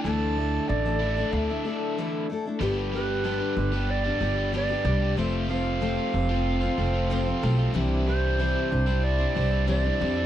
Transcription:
Already playing: D3 A3 D4 E4 A4 D5
0.03 D2 D3 E3 A3 D4 E4 A5
0.07 A4
0.37 A3 D4 E4 A4
0.68 A1 D5
0.85 D3 E3 A3 D4 E4 A4
0.99 D3 A3 D4 E4
1.04 E4 A4
1.17 A3 D4 E4 A4
1.32 D2 F5
1.36 E5
1.49 A3 D4 E4 A4
1.65 A3 D4 E4 A4
1.98 D3 E3 A3 D4 E4 A4
2.30 A3 D4 E4 A4
2.45 A3 D4 E4 A4
2.59 G1 G2 D3 G3 B3 D4 G4 B4 D5
2.91 G3 B3 D4 G4 B4
2.96 B4
3.23 G2 D3 G3 B3 D4 G4 B4
3.40 G3 B3 D4 G4
3.56 G1 G3 D4 G4 B4, muted overdriven electric guitar stroke
3.72 G3 B3 D4 G4 B4
3.90 D5
4.04 G3 B3 D4 G4 B4
4.20 G1 G3 B3 D4 G4 B4
4.36 G3 B3 D4 G4
4.52 G2 D3 G3 B3 D4 G4 B4 D5
4.68 D4 G4 B4
4.84 C2 G3 B3 D4 G4 B4
5.02 G3 B3 D4 G4
5.16 F1 F2 C3 F3 A3 C4 F4 A4 C5 E5
5.48 F3 A3 C4 F4 C5 F5
5.81 F2 C3 F3 A3 C4 F4 C5
5.97 F3 A3 C4 F4
6.13 F1 A3 C4 F4 C5, muted overdriven electric guitar stroke
6.29 F3 A3 C4 F4 C5
6.61 F3 A3 C4 F4 C5
6.77 F1 F3 A3 C4 F4 C5
6.93 F3 A3 C4 F4
7.10 F2 C3 F3 A3 C4 F4 C5
7.25 C4 F4 C5
7.42 B1 F3 A3 C4 F4 C5
7.59 F3 A3 C4 F4
7.73 C2 C3 E3 G3 C4 D4 E4 G4 C5
8.06 E3 G3 C4 D4 E4 C5
8.39 C3 E3 G3 C4 D4 E4 C5
8.54 G3 C4 E4
8.70 C2 G3 D4 E4 C5, muted overdriven electric guitar stroke
8.86 G3 C4 D4 E4 C5
9.03 D5
9.18 G3 C4 D4 E4 C5
9.35 C2 E3 G3 C4 D4 E4 C5
9.51 G3 C4 E4
9.67 C3 E3 G3 C4 D4 E4 C5 D5
9.83 G3 D4 E4 C5
9.99 F2 E3 G3 C4 D4 E4 C5
10.16 G3 C4 E4

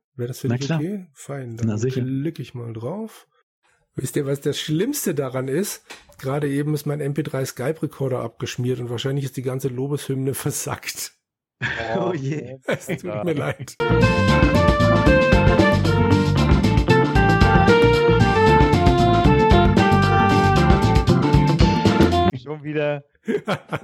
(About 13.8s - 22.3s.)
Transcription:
Already playing: A#3 F4 A4 A#4
13.89 A#1 E3 A#3 D4, muted clean electric guitar stroke, high conga
14.01 F3 A#3 D4 A4 C5, open hi-hat, high conga, low conga, shekere
14.17 G2, shekere
14.28 D2 F3 C4 D4 E4 F4 A4, snare, closed hi-hat, high conga, shekere
14.42 D3 C4 D4, muted clean electric guitar stroke, kick, snare
14.53 F2 F3 D4 A4 D5, muted clean electric guitar stroke, snare, closed hi-hat, high conga, shekere
14.57 D5
14.68 muted clean electric guitar stroke, kick, snare, closed hi-hat, shekere
14.79 A1 C4 E4 F4, closed hi-hat, high conga, low conga, shekere
14.94 C4 A4, muted clean electric guitar stroke, snare
15.06 D2 D3 F3 C4 D4 C5, muted clean electric guitar stroke, kick, snare, closed hi-hat, low conga, shekere
15.10 C5
15.20 snare, high conga, shekere
15.31 G1 F3 G3 A#3 D4 F4 A4, kick, closed hi-hat, shekere
15.47 A#3 D4 A4, kick, snare, high conga
15.58 F3 G3 A#3 D4 A4 D5, snare, closed hi-hat, low conga, shekere
15.63 D5
15.72 G1, snare, closed hi-hat, high conga, shekere
15.84 E3 A#3 F4 A4 A#4, closed hi-hat, shekere
15.90 A#4
15.98 G2 A#3 A4, muted clean electric guitar stroke, high conga
16.11 D3 F3 A#3 D4, open hi-hat, high conga, low conga, shekere
16.25 G1, closed hi-hat, shekere
16.36 D2 F3 C4 D4 E4 F4, muted clean electric guitar stroke, closed hi-hat, high conga, shekere
16.49 G3 C4 D4, kick, snare
16.63 A1 F3 C4 D4 A4, snare, closed hi-hat, high conga, shekere
16.77 kick, closed hi-hat, shekere
16.88 C3 F3 C4 E4 F4 A4, closed hi-hat, high conga, shekere
17.03 D3 C4 D4 A4, muted fingered electric bass stroke, snare
17.15 A1 F3 C4 D4 G4 A4, kick, closed hi-hat, low conga, shekere
17.29 E3, closed hi-hat, shekere
17.41 G1 F3 A#3 D4 F4 A4, kick, snare, closed hi-hat, shekere
17.55 F3 A#3 D4 A4, kick
17.67 F3 A#3 D4 A4 A#4, muted fingered electric bass stroke, snare, closed hi-hat, shekere
17.82 A#1 D3, snare, high conga, shekere
17.93 A#3 F4 A4, closed hi-hat, shekere
18.08 A#1 E3 A#3 D4 A4
18.20 F3 A#3 D4 G4 A4, open hi-hat, high conga, low conga, shekere
18.25 G4
18.34 G2 A4, shekere
18.39 A4
18.46 D2 F3 C4 D4 E4 F4 A4, muted clean electric guitar stroke, closed hi-hat, high conga, shekere
18.60 D3 C4 D4 A4, kick, snare
18.73 F2 F3 C4 D4 F4 A4, snare, closed hi-hat, high conga, shekere
18.86 C3, kick, snare, closed hi-hat, shekere
18.98 A1 C4 E4 F4, closed hi-hat, high conga, shekere
19.13 C4, snare
19.24 C2 D3 F3 C4 D4 A4, kick, closed hi-hat, low conga, shekere
19.28 A4
19.39 high conga, shekere
19.50 G1 F3 G3 A#3 F4 A4, muted clean electric guitar stroke, kick, closed hi-hat, shekere
19.54 F4
19.65 A#3 A4, kick, high conga
19.76 F3 G3 A#3 D4 G4 A4, snare, closed hi-hat, low conga, shekere
19.81 G4
19.91 G1, closed hi-hat, high conga, shekere
20.02 A#3 F4 A4, muted clean electric guitar stroke, closed hi-hat, shekere
20.17 G2 A#3 D4 A4, high conga
20.29 D3 F3 A#3 D4 A4, open hi-hat, high conga, low conga, shekere
20.43 G1, closed hi-hat, shekere
20.54 D2 F3 C4 D4 E4 F4, closed hi-hat, shekere
20.58 C4, muted clean electric guitar stroke
20.70 G3 C4 D4 A4, kick, snare
20.82 A1 F3 C4 D4 A4, snare, closed hi-hat, high conga, shekere
20.95 kick, closed hi-hat, shekere
21.07 C3 F3 C4 E4, closed hi-hat, high conga, low conga, shekere
21.11 F4
21.21 D3 A4, muted fingered electric bass stroke, snare
21.25 C4 D4
21.33 D3 F3, kick, closed hi-hat, low conga, shekere
21.37 C4 D4 A4
21.47 E3, closed hi-hat, shekere
21.59 G2 E3 F3, kick, crash, shekere
21.63 A#3 D4 A4
21.75 A#3 D4 A4, high conga
21.85 F3 A#3 D4 F4 A4, muted fingered electric bass stroke, snare, closed hi-hat, low conga, shekere
22.00 F2 F3, snare, high conga, shekere
22.12 F4, closed hi-hat, shekere
22.25 G2

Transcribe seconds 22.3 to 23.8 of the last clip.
Schon wieder.